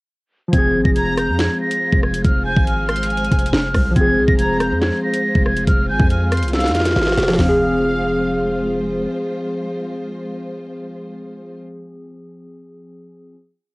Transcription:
0.48 synth keys F3
0.53 808-style bass F1, string section G#3 F4 C5, synth keys C4, flute G#6, kick, closed hi-hat
0.58 synth keys G#4
0.74 808-style bass G#1
0.85 808-style bass F1, flute A#6, kick
0.96 violin section A#5, flute G#6, closed hi-hat
1.17 flute G6, cross-stick, closed hi-hat
1.28 808-style bass F2
1.39 flute G#6, snare, closed hi-hat
1.61 flute A#6
1.71 closed hi-hat
1.92 808-style bass F1, kick
2.03 flute G#6, cross-stick
2.14 closed hi-hat
2.24 808-style bass F1, flute F6, kick, closed hi-hat
2.46 violin section G#5, flute G6
2.57 808-style bass G#1, kick
2.67 flute F6, closed hi-hat
2.89 violin section C6, cross-stick, closed hi-hat
2.96 closed hi-hat
3.03 closed hi-hat
3.10 violin section G#5, closed hi-hat
3.17 closed hi-hat
3.24 closed hi-hat
3.32 808-style bass F1, kick, closed hi-hat
3.39 closed hi-hat
3.46 closed hi-hat
3.53 808-style bass F1, flute F6, snare
3.74 808-style bass C2, kick, cross-stick, open hi-hat
3.91 synth keys F3
3.96 808-style bass F1, synth keys C4, string section F4, flute G#6, kick, closed hi-hat
4.01 synth keys G#4
4.17 808-style bass C2
4.28 808-style bass F1, flute A#6, kick
4.39 violin section A#5, flute G#6, closed hi-hat
4.60 flute G6, cross-stick, closed hi-hat
4.71 808-style bass F2
4.82 flute G#6, snare, closed hi-hat
5.03 flute A#6
5.14 closed hi-hat
5.35 808-style bass F1, kick
5.46 flute G#6, cross-stick
5.57 closed hi-hat
5.67 808-style bass F1, flute F6, kick, closed hi-hat
5.89 808-style bass G#1, violin section G#5, flute G6
5.99 808-style bass F2, kick
6.10 flute F6, closed hi-hat
6.32 violin section C6, cross-stick, closed hi-hat
6.37 closed hi-hat
6.42 808-style bass C2, closed hi-hat
6.48 closed hi-hat
6.53 violin section F5, flute E6, snare, closed hi-hat
6.58 snare, closed hi-hat
6.64 snare, closed hi-hat
6.69 808-style bass F2, snare
6.74 flute F6, snare, closed hi-hat
6.80 snare
6.85 snare, closed hi-hat
6.91 snare
6.96 808-style bass G#1, snare
7.01 snare
7.07 snare
7.12 snare
7.17 808-style bass F1, snare, closed hi-hat
7.23 snare
7.28 synth keys F3, snare
7.33 snare
7.39 808-style bass F1, string section G#3 F4 C5, synth keys C4, violin section F5, flute F6, snare, floor tom, open hi-hat
7.49 synth keys G#4

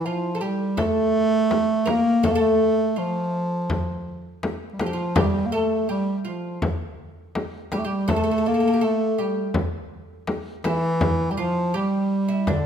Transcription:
0.06 bass clarinet F3, oud F4
0.35 oud A4
0.41 bass clarinet G3, oud G4
0.77 bass clarinet A3, oud A4, frame drum
1.51 frame drum
1.86 oud A#4, frame drum
1.90 bass clarinet A#3
2.23 bass clarinet A3, oud A4, frame drum
2.31 bass clarinet A#3
2.35 oud A4
2.40 bass clarinet A3
2.96 bass clarinet F3, oud F4
3.70 frame drum
4.43 frame drum
4.73 bass clarinet G3
4.79 bass clarinet F3, oud F4, frame drum
4.86 oud G4
4.93 oud F4
5.16 bass clarinet G3, oud G4, frame drum
5.46 bass clarinet A#3
5.52 bass clarinet A3, oud A4
5.89 bass clarinet G3, oud G4
6.19 bass clarinet G3
6.25 bass clarinet F3, oud F4
6.62 frame drum
7.35 frame drum
7.72 bass clarinet G3, oud G4, frame drum
7.79 bass clarinet A3
7.85 bass clarinet G3, oud G4
8.08 bass clarinet A3, oud A4, frame drum
8.16 oud A4
8.24 oud A4
8.31 oud A4
8.38 oud A4
8.46 bass clarinet A#3, oud A4
8.54 oud A4
8.60 oud A4
8.68 oud A4
8.73 oud G4
8.81 bass clarinet A3, oud A4
9.18 bass clarinet G3, oud G4
9.54 frame drum
10.27 frame drum
10.64 bass clarinet E3, oud E4, frame drum
11.01 frame drum
11.31 bass clarinet G3, oud G4
11.37 bass clarinet F3, oud F4
11.74 bass clarinet G3, oud G4
12.28 oud E4
12.47 bass clarinet D3, oud D4, frame drum

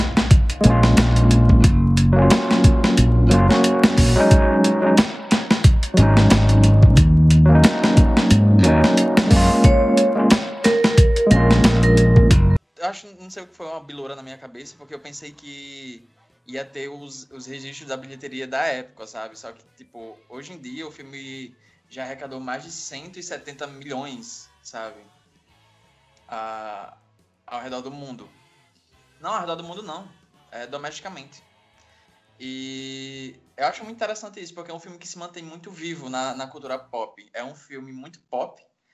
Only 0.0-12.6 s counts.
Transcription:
Already playing: impact
0.17 snare
0.31 kick, closed hi-hat
0.50 closed hi-hat
0.60 tine electric piano G#3 A#3, closed hi-hat
0.65 fingered electric bass A#1, tine electric piano C#4
0.70 tine electric piano F4
0.83 snare
0.97 fingered electric bass A#1, snare, closed hi-hat
1.16 closed hi-hat
1.31 closed hi-hat
1.49 kick
1.64 fingered electric bass F#1, kick, closed hi-hat
1.97 closed hi-hat
2.12 tine electric piano F#3 A#3
2.19 tine electric piano C#4 F4
2.30 snare, closed hi-hat
2.51 snare
2.64 kick, closed hi-hat
2.84 snare
2.97 fingered electric bass A#1, closed hi-hat
3.29 fingered electric bass F#1, tine electric piano F#3 A#3 C#4, closed hi-hat
3.34 tine electric piano F4
3.49 tine electric piano F#3 A#3 C#4, snare
3.54 tine electric piano F#4
3.64 closed hi-hat
3.83 snare
3.97 fingered electric bass A#1, kick, open hi-hat
4.16 tine electric piano F#3 G#3 C#4
4.20 tine electric piano D#4
4.31 kick, closed hi-hat
4.64 closed hi-hat
4.82 tine electric piano F#3 G#3 C#4
4.86 tine electric piano D#4
4.97 snare, closed hi-hat
5.31 snare, closed hi-hat
5.51 snare
5.64 kick, closed hi-hat
5.83 closed hi-hat
5.94 tine electric piano F#3 G#3, closed hi-hat
5.98 fingered electric bass G#1, tine electric piano C#4
6.03 tine electric piano D#4
6.17 snare
6.30 fingered electric bass G#1, snare, closed hi-hat
6.49 closed hi-hat
6.64 closed hi-hat
6.83 kick
6.97 fingered electric bass D#2, kick, closed hi-hat
7.30 closed hi-hat
7.46 tine electric piano F#3 A#3
7.52 tine electric piano C#4 D#4
7.64 snare, closed hi-hat
7.84 snare
7.97 kick, closed hi-hat
8.17 snare
8.31 fingered electric bass G#2, closed hi-hat
8.63 fingered electric bass D#2, tine electric piano F#3 A#3 C#4, closed hi-hat
8.67 tine electric piano D#4
8.84 snare
8.97 closed hi-hat
9.17 snare
9.27 fingered electric bass F#2, tine electric piano G#3 A#3, kick, open hi-hat
9.33 tine electric piano C#4 F4
9.64 vibraphone C#5, kick, closed hi-hat
9.97 closed hi-hat
10.15 tine electric piano G#3 A#3 C#4
10.19 tine electric piano F4
10.30 snare, closed hi-hat
10.64 vibraphone A#4, snare, closed hi-hat
10.84 snare
10.97 kick, closed hi-hat
11.16 closed hi-hat
11.27 tine electric piano G#3 A#3, closed hi-hat
11.31 fingered electric bass A#1, tine electric piano C#4, vibraphone A#4
11.36 tine electric piano F4
11.51 snare
11.64 fingered electric bass A#1, snare, closed hi-hat
11.83 vibraphone A#4, closed hi-hat
11.97 closed hi-hat
12.16 kick
12.31 fingered electric bass F#1, kick, closed hi-hat

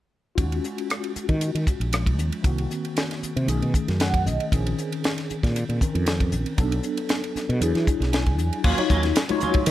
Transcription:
0.35 fretless electric bass D#2, tine electric piano G#3 C#4 F4 F#4, kick, hi-hat pedal, ride
0.52 ride
0.64 hi-hat pedal
0.78 ride
0.90 cross-stick, hi-hat pedal, ride
1.04 ride
1.16 muted fretless electric bass stroke, hi-hat pedal
1.29 fretless electric bass D#3, kick, ride
1.41 hi-hat pedal, ride
1.55 fretless electric bass D#3, ride
1.67 kick, hi-hat pedal
1.80 fretless electric bass A#1, ride
1.93 tine electric piano F3 G#3 C#4 F4, cross-stick, hi-hat pedal, ride
2.06 kick, ride
2.18 fretless electric bass D#2, hi-hat pedal
2.32 ride
2.43 fretless electric bass C2, tine electric piano D#3 A#3 C4 F#4, kick, hi-hat pedal, ride
2.58 ride
2.71 hi-hat pedal
2.85 ride
2.97 snare, hi-hat pedal, ride
3.11 snare, ride
3.23 muted fretless electric bass stroke, hi-hat pedal
3.36 fretless electric bass C3, ride
3.46 fretless electric bass B1, tine electric piano D#3 A3 C#4 G#4, hi-hat pedal, ride
3.62 fretless electric bass B2, ride
3.74 kick, hi-hat pedal
3.88 fretless electric bass F#2, snare, ride
4.00 tine electric piano F#5, snare, hi-hat pedal, ride
4.14 kick, ride
4.26 fretless electric bass B1, tine electric piano D#5, hi-hat pedal
4.40 ride
4.51 fretless electric bass A#1, tine electric piano D#3 C4 C#4 G#4, kick, hi-hat pedal, ride
4.67 ride
4.79 hi-hat pedal
4.92 ride
5.04 snare, hi-hat pedal, ride
5.18 snare, ride
5.30 muted fretless electric bass stroke, hi-hat pedal
5.43 fretless electric bass A#2, kick, snare, ride
5.56 hi-hat pedal, ride
5.69 fretless electric bass A#2, ride
5.81 tine electric piano D#3 C4 C#4 A#4, kick, hi-hat pedal
5.95 fretless electric bass F2, ride
6.06 snare, hi-hat pedal, ride
6.20 kick, ride
6.32 fretless electric bass A#1, hi-hat pedal
6.46 ride
6.57 fretless electric bass B1, tine electric piano F#3 B3 D4 A4, kick, hi-hat pedal, ride
6.72 ride
6.83 hi-hat pedal
6.97 ride
7.09 snare, hi-hat pedal, ride
7.24 ride
7.35 muted fretless electric bass stroke, snare, hi-hat pedal
7.49 fretless electric bass B2, ride
7.60 fretless electric bass E2, tine electric piano F#3 D4 E4 G#4, hi-hat pedal, ride
7.75 fretless electric bass E3, snare, ride
7.87 kick, hi-hat pedal
8.00 fretless electric bass B1, snare, ride
8.13 tine electric piano G#5, snare, hi-hat pedal, ride
8.26 kick, ride
8.38 fretless electric bass E2, hi-hat pedal
8.53 ride
8.64 fretless electric bass D#2, clean electric guitar F#3 A#3 C#4 F4, kick, crash
8.77 tine electric piano F#3 D#4 F4 C#5, muted clean electric guitar stroke, ride
8.90 fretless electric bass D#2, clean electric guitar F#3 A#3 C#4 F4, kick, hi-hat pedal
9.03 muted clean electric guitar stroke, snare, ride
9.16 snare, hi-hat pedal, ride
9.29 tine electric piano F#3 D#4 F4 C#5, muted clean electric guitar stroke, ride, high conga
9.40 clean electric guitar F#3 A#3 C#4 F4, hi-hat pedal, low conga
9.54 muted clean electric guitar stroke, kick, ride, high conga
9.66 fretless electric bass D#3, muted clean electric guitar stroke, hi-hat pedal, ride

